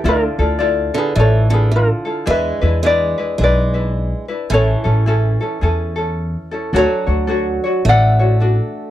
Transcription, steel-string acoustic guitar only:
X:1
M:4/4
L:1/8
Q:"Swing" 1/4=108
K:A
V:1 name="Steel-string acoustic guitar" clef=bass
D,3 D, E, D, D,2 | G,2 G,2 G,3 z | E,4 z4 | [K:D] F,4 A,4 |]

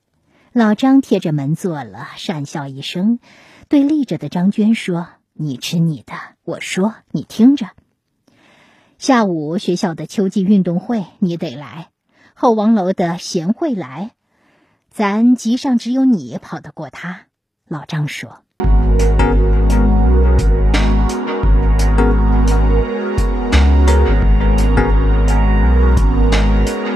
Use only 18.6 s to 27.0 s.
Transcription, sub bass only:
X:1
M:4/4
L:1/16
Q:"Swing 16ths" 1/4=86
K:G#m
V:1 name="Sub bass" clef=bass
G,,,8 B,,,2 G,,,4 z2 | G,,,8 z4 C,,3 G,,, | G,,,8 B,,,2 G,,,4 z2 |]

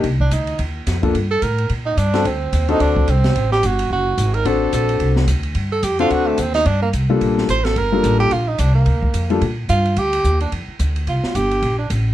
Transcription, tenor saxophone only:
X:1
M:4/4
L:1/8
Q:"Swing" 1/4=218
K:Gm
V:1 name="Tenor saxophone"
z D E2 z4 | z A B2 z E D2 | C3 E D2 C2- | C G ^F2 F3 B |
A2 A3 z3 | z A G F ^F A, C E | D B, z4 c A | B3 G F E D B,- |
B,4 z2 F2 | G3 D z4 | F2 G3 D z2 |]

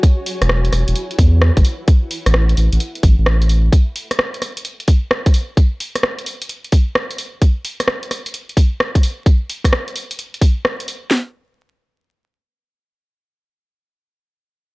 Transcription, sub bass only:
X:1
M:4/4
L:1/16
Q:"Swing 16ths" 1/4=130
K:Alyd
V:1 name="Sub bass" clef=bass
z3 E,,,3 E,,, E,,, z2 E,,3 G,,, z2 | z3 A,,,3 A,,, A,,, z2 A,,, A,,,4- A,,, | z16 | z16 |
z16 | z16 | z16 | z16 |]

